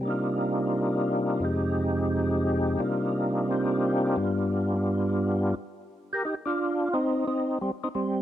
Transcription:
tonewheel organ
0.00 C3 G3 A#3
0.05 D4 D#4
0.10 F4
1.40 F2 C3 G#3 D#4
1.45 G4
2.79 C3 G3 A#3 D4 D#4 F4
3.48 A#3 C4 D#4 F4 G4
4.16 G2 G3 B3 D4 F4
4.73 G3 B3 D4
6.13 G4 A#4
6.25 D#4 G4
6.46 D4 F4
6.93 C4 D#4
7.27 C4 D#4
7.61 G3 C4
7.84 C4 D#4
7.95 G3 C4

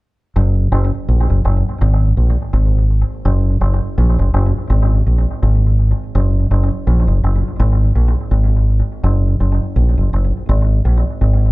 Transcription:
fingered electric bass
0.36 F#1
0.72 F#1
1.08 A#1
1.30 F#1
1.45 F#1
1.81 G#1
2.17 A#1
2.53 G#1
3.25 F#1
3.61 F#1
3.98 A#1
4.19 F#1
4.34 F#1
4.70 G#1
5.07 A#1
5.43 G#1
6.15 F#1
6.51 F#1
6.87 A#1
7.08 F#1
7.24 F#1
7.60 G#1
7.95 A#1
8.31 G#1
9.04 F#1
9.40 F#1
9.76 A#1
9.98 F#1
10.13 F#1
10.49 G#1
10.85 A#1
11.21 G#1

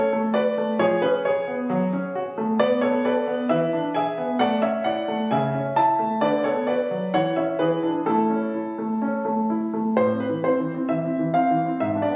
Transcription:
grand piano
Already playing: C#4 A4 C#5
0.13 A3
0.34 F#4 B4 D5
0.58 A3
0.79 F3 G#4 C#5
1.02 C#4 G#4 B4
1.25 G#4 C#5
1.47 B3
1.70 F#3
1.93 C#4
2.15 F#4
2.38 A3
2.60 B3 B4 D5
2.81 B3 A4 C#5
3.05 A4 B4 D5
3.27 B3
3.49 E3 B4 E5
3.73 D4
3.94 G#4 E5 G#5
4.18 B3
4.39 A3 D5 F#5
4.62 C#4 C#5 E5
4.84 E4 D5 F#5
5.08 A3
5.31 C#3 E5 G#5
5.54 C#4
5.76 E4 E5 A5
5.99 A3
6.21 D3 B4 D5
6.44 B3 A4 C#5
6.67 F#4 B4 D5
6.91 F#3
7.14 E3 C#5 F#5
7.36 C#4 E4 C#5 E5
7.59 E3 G#4 B4
7.83 D4 E4
8.06 A3 E4 A4
8.30 C#4
8.54 E4
8.78 A3
9.02 C#4
9.25 A3
9.50 E4
9.73 A3
9.97 A2 C5
10.12 C4
10.20 B4
10.29 E3
10.44 C4 C5
10.60 E3
10.74 C4
10.89 E3 E5
11.04 C4
11.19 E3
11.34 C4 F5
11.50 E3
11.65 C4
11.80 G#2 E5
11.95 D4
12.02 D5
12.10 B3

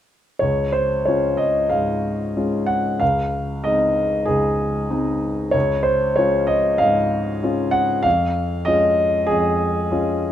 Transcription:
grand piano
0.39 C#2 C#5
0.72 C5
1.05 G#3 C#4 F4 C#5
1.37 D#5
1.70 G#2 F5
2.37 G#3 C#4 F4
2.66 F#5
3.00 C#2 F5
3.64 G#3 C4 D#4 D#5
4.26 C#2 G#4
4.90 G#3 C4 D#4
5.51 C#2 C#5
5.83 C5
6.16 G#3 C#4 F4 C#5
6.47 D#5
6.78 G#2 F5
7.43 G#3 C#4 F4
7.71 F#5
8.03 F2 F5
8.65 G#3 C#4 F4 D#5
9.27 F2 G#4
9.91 G#3 C#4 F4

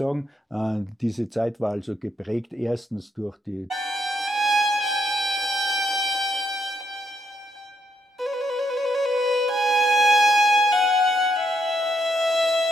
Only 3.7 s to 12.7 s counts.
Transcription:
violin
3.72 G5
4.28 G#5
4.83 G5
8.19 B4
8.26 C#5
8.33 B4
8.41 C#5
8.49 B4
8.59 C#5
8.69 B4
8.77 C#5
8.85 B4
8.95 C#5
9.05 B4
9.48 G#5
10.72 F#5
11.36 E5

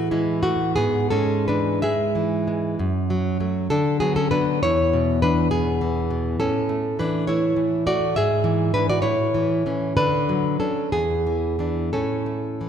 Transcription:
nylon-string guitar
Already playing: A2 E3
0.11 E3 G#3 E4
0.43 A3 F#4
0.76 G#2 B3 G#4
1.10 G#3 C#4 A4
1.48 E3 D4 B4
1.82 G#3 G#4 E5
2.15 E3
2.47 G#3
2.79 F#2
3.10 F#3
3.40 F#3 A3
3.70 D3 D4 A4
4.00 F#3 B3 G#4
4.16 C#4 A4
4.31 F#3 B3 D4 B4
4.63 E2 E4 C#5
4.94 B2
5.22 E3 D4 B4
5.51 B2 B3 G#4
5.81 E3
6.10 B2
6.40 A2 C#4 A4
6.69 A3
6.99 E3 D4 B4
7.27 A3 E4 C#5
7.57 E3
7.86 A3 F#4 D5
8.16 G#2 G#4 E5
8.44 E3
8.74 E3 D4 B4
8.89 F#4 D5
9.02 A2 E4 C#5
9.35 E3
9.66 E3 C#4
9.97 D3 D4 B4
10.29 F#3
10.60 F#3 C#4 D4 A4
10.92 E2 B3 G#4
11.27 E3
11.59 E3 D4
11.93 A2 C#4 A4
12.26 A3
12.61 E3

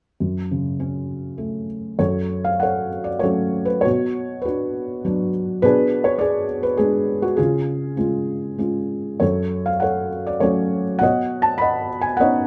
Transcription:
felt piano
0.20 F#2
0.51 C#3
0.80 C#4
1.38 A3
1.99 F#2 F#4 A4 C#5
2.44 F5
2.60 A4 C#5 F#5
3.04 D5
3.19 F#3 A3 F#4 A4 C#5
3.24 C#4
3.65 B4
3.81 C#5
3.85 B2 F#4
4.42 D4 F#4 B4
5.05 F#3 B3 D4
5.62 B2 D4 G#4 B4
6.04 C#5
6.19 G#4 B4 D5
6.63 B4
6.77 G#3 B3 D4 G#4
7.22 F#4
7.37 C#3 C#4 F4 G#4
7.97 G#3 C#4 F4
8.58 G#3 C#4 F4
9.20 F#2 F#4 A4 C#5
9.66 F5
9.80 A4 C#5 F#5
10.27 D5
10.40 F#3 A3 C#4 F#4 A4 C#5
10.99 B2 C#5 F#5
11.03 D#5
11.42 A5
11.58 D#5 F#5 B5
12.01 G#5
12.17 B3 C#4 C#5 D#5 F#5
12.21 D#4

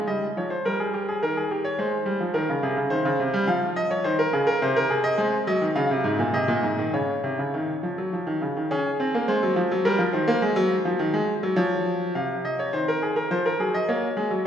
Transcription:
grand piano
0.07 G3 D#5
0.37 F3 C#5
0.50 C5
0.65 G3 A#4
0.80 G#4
0.94 G4
1.09 G#4
1.22 D#3 A#4
1.37 G#4
1.51 G4
1.65 C#5
1.79 G#3 C5
2.06 G3
2.20 F3
2.34 D#3 A#4
2.49 C#3
2.63 C3 G#4
2.77 C#3
2.90 D#3 C5
3.05 C#3
3.20 C3
3.34 G3
3.47 F3 F5
3.76 D#5
3.91 C#5
4.04 D#3 C5
4.19 A#4
4.33 C#3 G#4
4.47 A#4
4.62 C3 C5
4.76 A#4
4.90 G#4
5.04 D#5
5.18 G#3 C5
5.47 F#3 D#5
5.61 D#3
5.76 C#3 F5
5.91 C3
6.04 G#2
6.19 A#2
6.34 C3 D#5
6.48 A#2
6.63 G#2
6.79 D#3
6.93 C#3 C#5
7.24 C3
7.39 C#3
7.54 D#3
7.83 F3
7.98 F#3
8.13 F3
8.27 D#3
8.41 C#3
8.57 D#3
8.71 C#4 G#4
9.00 C4
9.14 A#3
9.28 G#3 C5
9.43 F#3
9.56 F3
9.72 F#3
9.85 G3 A#4
9.99 F3
10.13 D#3 C5
10.28 A#3
10.42 G#3
10.56 F#3
10.85 F3
10.99 D#3
11.14 G#3
11.43 F#3
11.56 F3 C#5
12.15 C3 F5
12.45 D#5
12.59 C#5
12.73 D#3 C5
12.88 A#4
13.02 G#4
13.16 A#4
13.31 F3 C5
13.46 A#4
13.60 F#3 G#4
13.74 D#5
13.88 A#3 C#5
14.17 G#3
14.31 F#3

